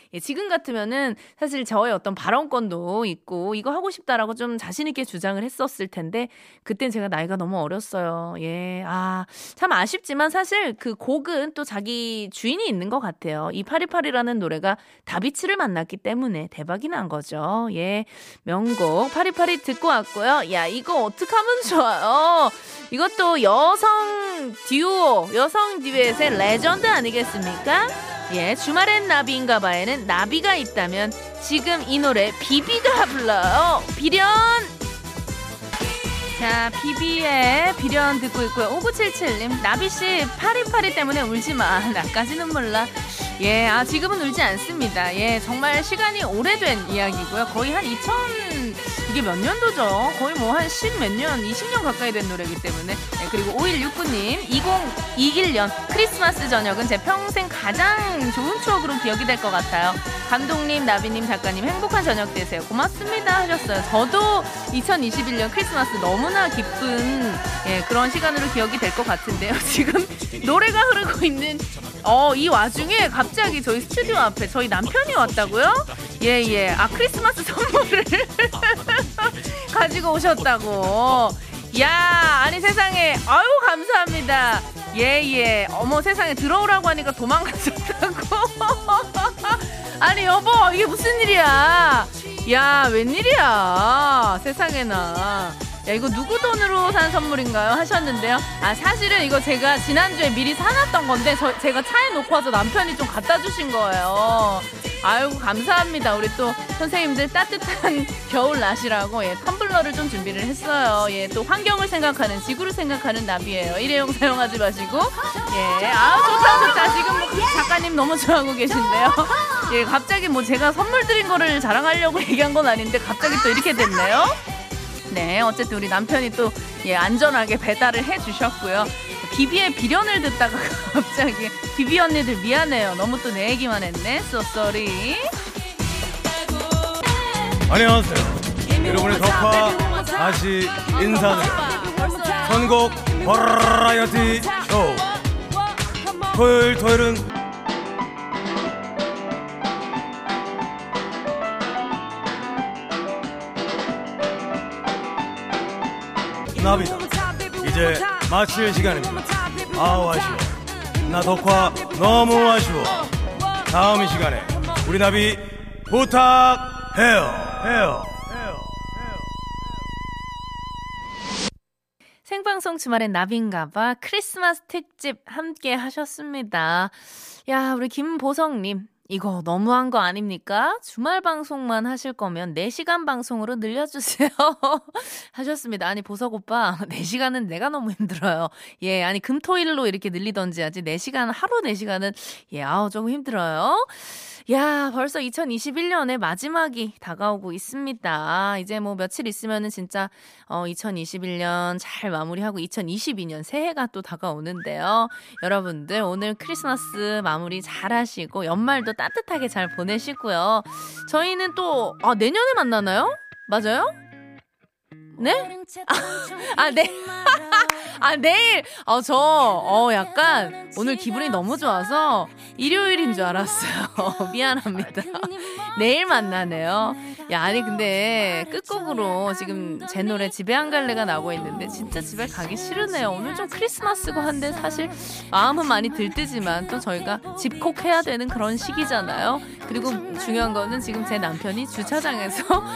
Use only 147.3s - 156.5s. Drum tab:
HH |x--x--x--x--x--x--------|x--x--x--x--x--x--x--x--|x--x--x--x--x--x--x--x--|x--x--x--x--x--x--x--x--|
SD |------o-----------o-o-o-|------o-----------o--o--|------o-----------o--o--|------o-----------o-----|
BD |o-----------o-----o-----|o-----------o-----------|o-----------o-----------|o-----------o-----------|

HH |x--x--x--x--x--x--------|x--x--x--x--x--x--x--x--|x--x--x--x--x--x--x--x--|
SD |------o-----------o-o-o-|------o-----------o-----|------o-----------o-----|
BD |o-----------o-----o-----|o-----------o-----------|o-----------o-----------|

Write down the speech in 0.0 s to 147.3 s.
예, 지금 같으면은 사실 저의 어떤 발언권도 있고 이거 하고 싶다라고 좀 자신있게 주장을 했었을 텐데 그땐 제가 나이가 너무 어렸어요. 예, 아, 참 아쉽지만 사실 그 곡은 또 자기 주인이 있는 것 같아요. 이 팔이팔이라는 노래가 다비치를 만났기 때문에 대박이 난 거죠. 예, 명곡 팔이팔이 듣고 왔고요. 야, 이거 어떻게 하면 좋아요? 이것도 여성 듀오, 여성 듀엣의 레전드 아니겠습니까? 예, 주말엔 나비인가봐에는 나비가 있다면 지금 이 노래 비비가 불러요. 비련! 자, 비비의 비련 듣고 있고요. 5977님, 나비씨 파리파리 때문에 울지 마. 나까지는 몰라. 예, 아, 지금은 울지 않습니다. 예, 정말 시간이 오래된 이야기고요. 거의 한 2000, 이게 몇 년도죠? 거의 뭐한10몇 년, 20년 가까이 된 노래이기 때문에. 예, 그리고 5169님, 2021년 크리스마스 저녁은 제 평생 가장 좋은 추억으로 기억이 될 것 같아요. 감독님, 나비님, 작가님 행복한 저녁 되세요. 고맙습니다. 하셨어요. 저도 2021년 크리스마스 너무나 기쁜 예, 그런 시간으로 기억이 될 것 같은데요. 지금 노래가 흐르고 있는 어, 이 와중에 갑자기 저희 스튜디오 앞에 저희 남편이 왔다고요? 예, 예. 아, 크리스마스 선물을 가지고 오셨다고. 야, 아니 세상에. 아유, 감사합니다. 예, 예. 어머, 세상에 들어오라고 하니까 도망가셨다고. 아니, 여보, 이게 무슨 일이야? 야, 웬일이야? 세상에나. 야, 이거 누구 돈으로 산 선물인가요? 하셨는데요. 아, 사실은 이거 제가 지난주에 미리 사놨던 건데, 저, 제가 차에 놓고 와서 남편이 좀 갖다 주신 거예요. 아이고, 감사합니다. 우리 또 선생님들 따뜻한 겨울 나시라고, 예, 텀블러를 좀 준비를 했어요. 예, 또 환경을 생각하는, 지구를 생각하는 나비예요. 일회용 사용하지 마시고. 예, 아 좋다, 좋다. 지금 뭐 작가님 너무 좋아하고 계신데요. 예, 갑자기 뭐 제가 선물 드린 거를 자랑하려고 얘기한 건 아닌데, 갑자기 또 이렇게 됐네요. 네, 어쨌든 우리 남편이 또 예, 안전하게 배달을 해주셨고요. 비비의 비련을 듣다가 갑자기 비비 언니들 미안해요. 너무 또 내 얘기만 했네. Sorry. 안녕하세요. 여러분의 덕화 다시 인사드립니다. 선곡 버라이어티 쇼. 토요일 토요일은